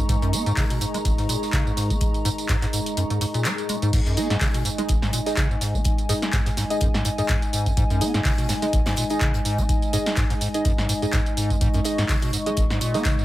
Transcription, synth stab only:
4.17 D#4 G#4 D#5
4.78 D#4 G#4 D#5
5.26 D#4 G#4 D#5
6.09 D#4 G#4 D#5
6.70 D#4 G#4 D#5
7.18 D#4 G#4 D#5
8.01 D#4 G#4 D#5
8.62 D#4 G#4 D#5
9.10 D#4 G#4 D#5
9.93 D#4 G#4 D#5
10.54 D#4 G#4 D#5
11.02 D#4 G#4 D#5
11.85 D#4 G#4 D#5
12.46 D#4 G#4 D#5
12.94 D#4 G#4 D#5

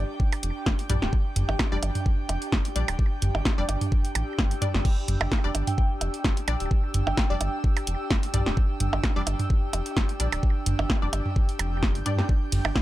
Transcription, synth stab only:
0.89 G3 D4 D5
1.72 G3 D4 D5
2.76 G3 D4 D5
3.58 G3 D4 D5
4.62 G3 D4 D5
5.44 G3 D4 D5
6.48 G3 D4 D5
7.30 G3 D4 D5
8.34 G3 D4 D5
9.16 G3 D4 D5
10.20 G3 D4 D5
11.02 G3 D4 D5
12.06 G3 D4 D5

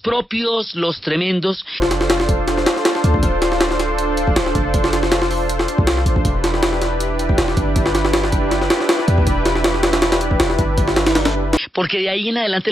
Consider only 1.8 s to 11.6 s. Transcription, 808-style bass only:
Already playing: F1
2.29 E1
3.04 D2
3.23 D1
4.36 D1
4.55 F1
5.30 E1
5.78 C2
6.06 A1
6.25 E1
7.38 E1
7.57 G1
8.32 F#1
9.08 E2
9.27 E1
10.40 E1
10.59 G1
11.34 F#1

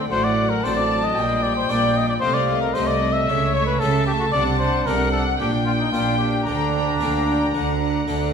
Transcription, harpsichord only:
0.12 A2
0.65 A2 C4 D4
1.18 A#2
1.69 A#2 A#3 D4
2.22 C3
2.75 C3 A3 D#4
3.29 C#3
3.81 C#3 A3 C#4
4.34 C3
4.87 C3 A3 D4
5.40 A#2
5.93 A#2 A#3 D4
6.47 D3
7.00 D3 A#3 D4
7.55 D3
8.08 D3 A3 D4

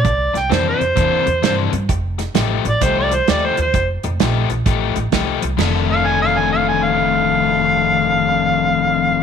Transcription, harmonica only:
Already playing: D5
0.38 G5
0.52 C5
0.69 C5
2.69 D5
2.84 C5
2.99 D5
3.15 C5
3.30 D5
3.45 C5
3.61 C5
5.91 F5
6.06 G#5
6.22 F5
6.38 G#5
6.52 F5
6.69 G#5
6.84 F5

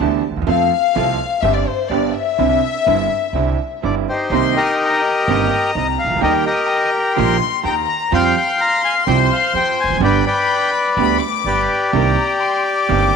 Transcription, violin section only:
Already playing: A5
0.49 F5
1.42 E5
1.53 D5
1.66 C5
1.89 D5
2.13 E5
4.33 C6
4.84 A#5
6.25 G5
6.69 A#5
7.16 C6
7.65 A#5
8.14 C6
10.03 B5
10.98 B5
11.20 D6
11.94 A#5
12.41 C6
12.65 D6

